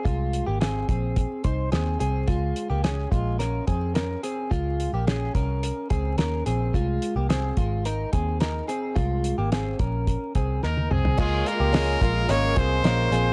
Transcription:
<<
  \new Staff \with { instrumentName = "Trumpet" } { \time 4/4 \key des \lydian \tempo 4 = 108 r1 | r1 | r1 | r1 |
r2. bes'8 aes'8 | aes'8 bes'4. des''8 c''4. | }
  \new Staff \with { instrumentName = "Clean electric guitar" } { \time 4/4 \key des \lydian <aes f'>8. <bes g'>16 <c' aes'>8 <c' aes'>4 <ees' c''>8 <c' aes'>8 <c' aes'>8 | <aes f'>8. <bes g'>16 <des' aes'>8 <aes f'>8 <des' bes'>8 <c' aes'>8 <des' bes'>8 <c' aes'>8 | <aes f'>8. <bes g'>16 <des' aes'>8 <des' bes'>4 <c' aes'>8 <des' bes'>8 <c' aes'>8 | <aes f'>8. <bes g'>16 <c' aes'>8 <aes f'>8 <ees' bes'>8 <c' aes'>8 <ees' bes'>8 <c' aes'>8 |
<aes f'>8. <bes g'>16 <c' aes'>8 <des' bes'>4 <c' aes'>8 <ees' bes'>8 <c' aes'>8 | <aes f'>8. <bes g'>16 <des' aes'>8 <aes f'>8 <des' bes'>8 <c' aes'>8 <des' bes'>8 <c' aes'>8 | }
  \new Staff \with { instrumentName = "Twelve-string acoustic guitar" } { \time 4/4 \key des \lydian r1 | r1 | r1 | r1 |
r1 | <des aes bes f'>8 <aes bes f'>8 <des aes bes f'>8 <aes bes f'>8 <des aes bes f'>8 <aes f'>8 <des aes bes f'>8 <aes bes f'>8 | }
  \new Staff \with { instrumentName = "Picked electric bass" } { \clef bass \time 4/4 \key des \lydian c,8. aes,,8. bes,,8. r16 c,8 ees,8 c,8 | des,8 r16 des,8. bes,,4 f,4 r8 | des,8. bes,,8. c,8. r16 des,8 ees,8 bes,,8 | c,8 r16 c,8. aes,,4 ees,4 r8 |
c,8. aes,,8. bes,,8. r16 c,8 ees,8 c,8 | des,8 r16 des,8. bes,,8 aes,,8 c,8 bes,,8 bes,,8 | }
  \new DrumStaff \with { instrumentName = "Drums" } \drummode { \time 4/4 <hh bd>8 hh8 <hh sn>8 <hh bd>8 <hh bd>8 <hh bd>8 <hh sn>8 hh8 | <hh bd>8 hh8 <hh sn>8 <hh bd>8 <hh sn>8 <hh bd>8 <hh sn>8 hh8 | <hh bd>8 hh8 <hh sn>8 <hh bd>8 hh8 <hh bd>8 <hh sn>8 hh8 | <hh bd>8 hh8 <hh sn>8 <hh bd>8 hh8 <hh bd>8 <hh sn>8 hh8 |
<hh bd>8 hh8 <hh sn>8 <hh bd>8 <hh bd>8 <hh bd>8 sn16 tommh16 toml16 tomfh16 | <cymc bd>8 <hho hhp>8 <hho hhp sn>8 <hho hhp bd>8 <hho hhp sn>8 <hho hhp bd>8 <hho hhp sn>8 <hho hhp>8 | }
>>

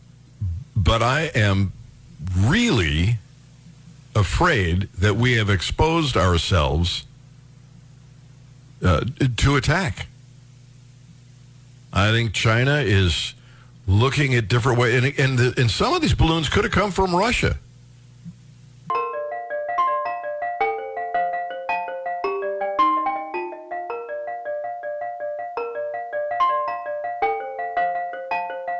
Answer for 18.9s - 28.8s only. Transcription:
\new Staff \with { instrumentName = "Toy piano" } { \time 3/4 \key bes \major \tempo 4 = 109 << { bes''4. c'''8 bes''4 | g''4 f''4 a''4 | bes''4 c'''8 g''8 a''4 | bes''2~ bes''8 r8 |
bes''4. c'''8 bes''4 | g''4 f''4 a''4 | } \\ { \tuplet 3/2 { bes'8 d''8 f''8 d''8 f''8 d''8 f''8 d''8 f''8 } | \tuplet 3/2 { a'8 c''8 f''8 c''8 f''8 c''8 f''8 c''8 f''8 } | \tuplet 3/2 { g'8 d''8 <d'' g''>8 ees'8 ees''8 <ees'' g''>8 f'8 ees''8 <ees'' f''>8 } | \tuplet 3/2 { bes'8 d''8 f''8 d''8 f''8 d''8 f''8 d''8 f''8 } |
\tuplet 3/2 { bes'8 d''8 f''8 d''8 f''8 d''8 f''8 d''8 f''8 } | \tuplet 3/2 { a'8 c''8 f''8 c''8 f''8 c''8 f''8 c''8 f''8 } | } >> }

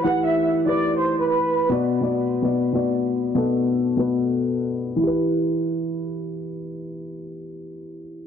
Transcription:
<<
  \new Staff \with { instrumentName = "Violin section" } { \time 4/4 \key e \minor \tempo 4 = 145 fis''8 e''8 r8 d''8. c''8 b'16 b'4 | r1 | r1 | r1 |
r1 | }
  \new Staff \with { instrumentName = "Grand piano" } { \time 4/4 \key e \minor <e e' g' b'>4 r8 <e e' g' b'>4. r4 | <b, b fis' d''>8 r16 <b, b fis' d''>8. r16 <b, b fis' d''>8 r16 <b, b fis' d''>4 r8 | <b, b fis' a'>4 r8 <b, b fis' b'>4. r4 | <e e' g' b'>1~ |
<e e' g' b'>1 | }
>>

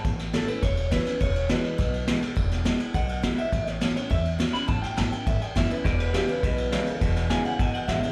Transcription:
<<
  \new Staff \with { instrumentName = "Clean electric guitar" } { \time 4/4 \key e \major \tempo 4 = 207 a''8 r8 a'8 b'8 cis''4 b'4 | cis''4 b'2. | r2 fis''4. e''8~ | e''8 cis''4 cis''8 e''8 r4 b''8 |
a''8 g''8 a''8 g''8 e''8 g''8 e''8 b'8 | d''8 b'8 g'8 b'8 b'2 | r4 gis''8 fis''8 gis''8 fis''8 e''8 r8 | }
  \new Staff \with { instrumentName = "Steel-string acoustic guitar" } { \time 4/4 \key e \major << { r4 <e a cis' e'>8 <cis' e'>8 r4 <e a cis' e'>8 <cis' e'>8 | r4 <e gis b e'>4 r4 <e gis b e'>8 <b e'>8 | r4 <e gis b e'>8 <b e'>8 r4 <e gis b e'>8 <b e'>8 | r4 <e a cis' e'>8 <cis' e'>8 r4 <e a cis' e'>8 <cis' e'>8 |
r4 <e a cis' e'>8 <cis' e'>8 r4 <e a cis' e'>8 <cis' e'>8 | r4 <e gis b e'>8 <b e'>8 r4 <e gis b e'>8 <b e'>8 | r4 <e gis b e'>8 <b e'>8 r4 <e gis b e'>8 <b e'>8 | } \\ { a,2 e,2 | e,2 b,2 | e,2 b,2 | a,2 e,2 |
a,2 e,2 | e,2 b,2 | e,2 b,2 | } >> }
  \new Staff \with { instrumentName = "Clean electric guitar" } { \clef bass \time 4/4 \key e \major r1 | r1 | r1 | r1 |
r1 | <e, b,>4 <e, cis>4 <e, b,>4 <e, cis>4 | <e, b,>4 <e, cis>4 <e, b,>4 <e, cis>4 | }
  \new Staff \with { instrumentName = "Upright bass" } { \clef bass \time 4/4 \key e \major a,,4. r8 e,,4. r8 | e,,4. r8 b,,4. r8 | e,,4. r8 b,,4. r8 | a,,4. r8 e,4. r8 |
a,,8 r8 a,,8 r8 gis,,8 r8 fis,,8 r8 | e,,4. r8 b,,4. r8 | e,,4. r8 gis,,8 r8 a,,8 r8 | }
  \new DrumStaff \with { instrumentName = "Drums" } \drummode { \time 4/4 <bd cymr sn>8 <cymr sn>8 <cymr sn>8 cymr8 <bd cymr sn>8 cymr8 <bd cymr sn>8 <cymr sn>8 | <bd cymr>8 cymr8 <cymr sn>8 cymr8 <bd cymr sn>8 cymr8 <cymr sn>8 <cymr sn>8 | <bd cymr>8 <cymr sn>8 <cymr sn>8 cymr8 <bd cymr sn>8 cymr8 <bd cymr sn>8 cymr8 | <bd cymr sn>8 <cymr sn>8 <cymr sn>8 cymr8 <bd cymr>8 cymr8 <cymr sn>8 <cymr sn>8 |
<bd cymr>8 <cymr sn>8 <cymr sn>8 cymr8 <bd cymr>8 cymr8 <bd cymr sn>8 cymr8 | <bd cymr sn>8 cymr8 <cymr sn>8 cymr8 <bd cymr sn>8 cymr8 <cymr sn>8 cymr8 | <bd cymr>8 <cymr sn>8 <cymr sn>8 cymr8 <bd cymr>8 cymr8 <bd cymr sn>8 <cymr sn>8 | }
>>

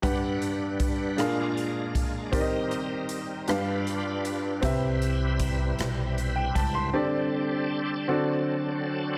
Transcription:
<<
  \new Staff \with { instrumentName = "Upright piano" } { \time 6/8 \key g \major \tempo 4. = 52 << { r2. | r2. | r2 r16 g''16 a''16 c'''16~ | c'''16 r2 r8. | } \\ { <d' g' b' fis''>4. <d' aes' bes' f''>4. | <c' g' bes' d'' ees''>4. <d' g' b' f''>4. | <c' g' b' e''>2. | <c' g' a' d''>4. <c' fis' a' d''>4. | } >> }
  \new Staff \with { instrumentName = "Upright piano" } { \clef bass \time 6/8 \key g \major g,4. bes,4. | ees4. g,4. | c4. r4. | d4. d4. | }
  \new Staff \with { instrumentName = "Tonewheel organ" } { \time 6/8 \key g \major <g d' b' fis''>4. <aes d' f' a' bes'>4. | <g c' ees' bes'>4. <d' f' b'>4. | <g c' e' b'>2. | <g c' d' a'>4. <fis c' d' a'>4. | }
  \new Staff \with { instrumentName = "Upright bass" } { \clef bass \time 6/8 \key g \major r2. | r2. | c,4. b,,4 cis,8 | r2. | }
  \new DrumStaff \with { instrumentName = "Drums" } \drummode { \time 6/8 <hh bd>8 hh8 <hh bd>8 <hh ss>8 hh8 <hh bd>8 | <hh bd>8 hh8 hh8 <hh ss>8 hh8 hh8 | <hh bd>8 hh8 <hh bd>8 <hh ss>8 hh8 <hh bd>8 | r4. r4. | }
>>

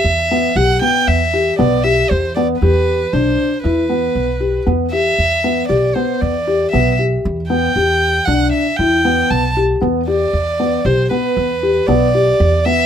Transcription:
<<
  \new Staff \with { instrumentName = "Violin" } { \time 5/4 \key e \minor \tempo 4 = 117 e''4 fis''8 g''8 e''4 d''8 e''8 c''8 d''8 | b'4 c''4 b'2 r8 e''8~ | e''4 d''8 c''8 d''4 e''8 r4 g''8~ | g''4 fis''8 e''8 g''4 a''8 r4 d''8~ |
d''4 c''8 b'4. d''4. e''8 | }
  \new Staff \with { instrumentName = "Felt piano" } { \time 5/4 \key e \minor r8 b8 g'8 b4 g'8 b8 g'4 b8 | g'4 d'4 e'8 b4 g'8 b8 g'8 | r8 b8 g'8 b4 g'8 b8 g'4 b8 | g'4 d'4 e'8 b4 g'8 b8 g'8 |
r8 b8 g'8 b4 g'8 b8 g'4 b8 | }
  \new Staff \with { instrumentName = "Upright bass" } { \clef bass \time 5/4 \key e \minor e,4 b,,8 r8 e,4 b,,4 e,4 | e,4 b,,8 r8 e,4 b,,4 e,4 | e,4 b,,8 r8 e,4 b,,4 e,4 | e,4 b,,8 r8 e,4 b,,4 e,4 |
e,4 b,,8 r8 e,4 b,,4 e,4 | }
>>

